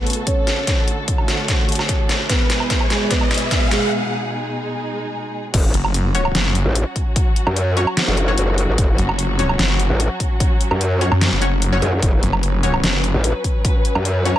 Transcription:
Already playing: C#3 A3 B3 F#4 A4 B4, riser
0.07 closed hi-hat
0.10 closed hi-hat
0.13 closed hi-hat
0.27 C#4 C#5, kick, closed hi-hat
0.47 snare, closed hi-hat
0.67 D3 A3 F#4, kick, snare, closed hi-hat
0.88 closed hi-hat
1.08 kick, closed hi-hat
1.18 low woodblock
1.28 snare, closed hi-hat
1.48 kick, snare, closed hi-hat
1.69 closed hi-hat
1.72 closed hi-hat
1.75 snare, closed hi-hat, low woodblock
1.89 kick, closed hi-hat
2.09 snare, closed hi-hat
2.29 B2 G#3 B3 E4 G#4 B4, kick, snare, closed hi-hat
2.50 snare, closed hi-hat
2.60 low woodblock
2.70 kick, snare, closed hi-hat
2.80 low woodblock
2.90 G#3 G#4, snare, closed hi-hat
3.11 B3 B4, kick, snare, closed hi-hat
3.21 low woodblock
3.31 snare, closed hi-hat
3.34 closed hi-hat
3.38 closed hi-hat
3.51 kick, snare, closed hi-hat
3.71 G#3 G#4, snare, closed hi-hat
3.92 G#3 D#4
5.54 F#1 F#3 C#4 F#4, kick, closed hi-hat, crash
5.74 F#1, closed hi-hat
5.85 low woodblock
5.94 closed hi-hat
6.15 C#4 F#4 C#5, closed hi-hat
6.25 low woodblock
6.35 F#1, snare, closed hi-hat
6.55 closed hi-hat
6.66 A1
6.75 closed hi-hat
6.96 kick, closed hi-hat
7.16 kick, closed hi-hat
7.36 closed hi-hat
7.47 F#2, low woodblock
7.56 closed hi-hat
7.77 C#4 F#4 C#5, closed hi-hat
7.87 low woodblock
7.97 snare, closed hi-hat
8.07 F#1
8.17 closed hi-hat
8.28 C#4 F#4 C#5
8.38 F#1, closed hi-hat
8.58 closed hi-hat
8.68 G#1
8.78 F#1, kick, closed hi-hat
8.98 F#1, closed hi-hat
9.09 low woodblock
9.19 closed hi-hat
9.39 C#4 F#4 C#5, closed hi-hat
9.49 low woodblock
9.59 F#1, snare, closed hi-hat
9.80 closed hi-hat
9.90 A1
10.00 closed hi-hat
10.20 kick, closed hi-hat
10.40 kick, closed hi-hat
10.61 closed hi-hat
10.71 F#2, low woodblock
10.81 closed hi-hat
11.01 C#4 F#4 C#5, closed hi-hat
11.12 F#2, low woodblock
11.21 snare, closed hi-hat
11.32 F#1
11.42 C#4 F#4 C#5, closed hi-hat
11.62 closed hi-hat
11.72 F#1 C#4 F#4 C#5
11.82 F#2, closed hi-hat
12.02 F#1 B4, kick, closed hi-hat
12.23 F#1, closed hi-hat
12.33 low woodblock
12.43 closed hi-hat
12.63 C#4 F#4 C#5, closed hi-hat
12.74 low woodblock
12.84 F#1, snare, closed hi-hat
13.04 closed hi-hat
13.14 A1
13.24 closed hi-hat
13.44 kick, closed hi-hat
13.65 kick, closed hi-hat
13.85 closed hi-hat
13.95 F#2, low woodblock
14.05 closed hi-hat
14.25 C#4 F#4 C#5, closed hi-hat

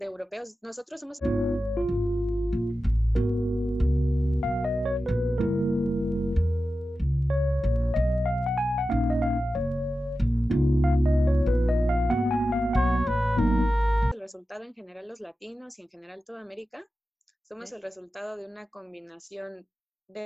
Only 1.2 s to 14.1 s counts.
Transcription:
Already playing: C#5
1.25 G#1 B3 D#4 F4
1.77 F4
1.89 G#1
2.53 A#1
2.84 A1
3.15 G#1 B3 F#4 A#4
3.80 C#2
4.43 B1 F5
4.64 D#5
4.85 C#5
5.06 A#1 B4
5.38 F#1 G3 A#3 E4 A#4
6.36 E2
7.00 C#2
7.30 C#5
7.64 A#1
7.94 B1 D#5
8.26 F5
8.46 F#5
8.58 G#5
8.78 F#5
8.89 A#1 A#3 C#4 D#4 F5
9.10 D#5
9.22 F5
9.55 F#1 C#5
10.20 A#1
10.50 C#2 B3 D#4 F4
10.84 F5
11.06 D#5
11.27 C#5
11.46 A#1 B4
11.69 D#5
11.89 F5
12.09 G#1 A#3 B3 F#4 F#5
12.31 G#5
12.52 F5
12.73 B1 C#5 F#5
12.95 C#5
13.07 A1 B4
13.37 G#1 F#3 A#3 B3 D#4 A#4
14.02 B1

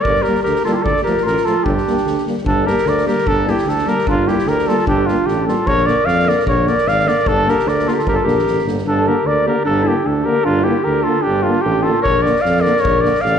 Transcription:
0.02 G1 A#4 D5, kick
0.15 snare
0.22 G4 A#4, snare
0.28 G3 A#3
0.35 snare
0.43 D2 G4 A#4, snare
0.55 snare
0.64 G3 A#3 F4 A4, snare
0.72 E4 F4 G4 A4
0.83 D2 A4 D5, kick
0.96 snare
1.02 G4 A#4, snare
1.07 F3 A3
1.17 snare
1.22 A1 F4 A#4
1.27 snare
1.37 snare
1.44 F3 A3 F4 A4, snare
1.64 G1 D4 G4, kick
1.77 snare
1.87 G3 A#3, snare
1.97 snare
2.04 D2, snare
2.18 snare
2.26 G3 A#3, snare
2.37 snare
2.45 G1 D4 A4, kick
2.66 G3 A#3 G4 A#4, snare
2.77 snare
2.85 D2 A#4 D5, snare
2.97 snare
3.06 G3 A#3 G4 A#4, snare
3.18 snare
3.26 G1 D4 A4, kick
3.45 G3 A#3 E4, snare
3.50 G4
3.58 snare
3.65 D2 D4, snare
3.69 A4
3.78 snare
3.85 G3 A#3 G4 A#4, snare
3.98 snare
4.05 G1 D4 F4, kick
4.27 G3 A#3 E4 G4, snare
4.38 snare
4.46 D2 G4 A#4, snare
4.59 snare
4.68 G3 A#3 F4 A4, snare
4.79 snare
4.86 G1 D4 G4, kick
5.07 G3 A#3 D4 F4, snare
5.26 A1 D4 G4, snare
5.46 G3 A#3 F4 A4, snare
5.66 A#1 A#4 C#5, kick
5.86 D3 A#3 A#4 D5, snare
6.05 F2 D5 F5, snare
6.19 snare
6.25 D3 A#3 A#4 D5, snare
6.40 snare
6.45 A#1 A#4 C#5, kick
6.65 D3 A#3 A#4 D5, snare
6.78 snare
6.86 G#1 D5 F5, snare
6.99 snare
7.05 D3 A#3 A#4 D5, snare
7.18 snare
7.25 G1 D4 A4, kick
7.47 D3 A#3 G4 A#4, snare
7.59 snare
7.65 D2 A#4 D5, snare
7.79 snare
7.86 D3 A#3 F4 A4 A#4, snare
7.91 G4
7.98 F4 A4, snare
8.06 G1 G4 A#4, kick
8.13 F4 A4
8.22 A#1 A#3 G4 A#4
8.27 D3, snare
8.39 snare
8.44 A1, snare
8.58 snare
8.65 G1 D3 A#3, snare
8.78 snare
8.85 G1 D4 A4
9.06 D3 A#3 G4 A#4
9.25 D2 A#4 D5
9.46 D3 A#3 G4 A#4
9.65 G1 D4 A4
9.84 D3 A#3 E4 G4
10.04 D2 D4 A4
10.24 D3 G4 A#4
10.28 A#3
10.45 G1 D4 F4
10.64 D3 A#3 E4 G4
10.82 D2 G4 A#4
11.02 D3 A#3 F4 A4
11.22 D4 G4
11.26 G1
11.41 D3 D4 F4
11.48 A#3
11.62 A1 D4 G4
11.82 F4 A4
11.86 D3 A#3
12.01 A#1 A#4 C#5
12.06 kick
12.22 D3 A#4 D5, snare
12.26 A#3
12.36 snare
12.40 D5 F5
12.45 F2, snare
12.56 A#4, snare
12.61 D5, snare
12.65 D3 A#3
12.77 C#5, snare
12.82 A#1 A#4, kick
13.01 A#3 A#4 D5, snare
13.05 D3
13.15 snare
13.21 A1 D5 F5, snare
13.35 snare

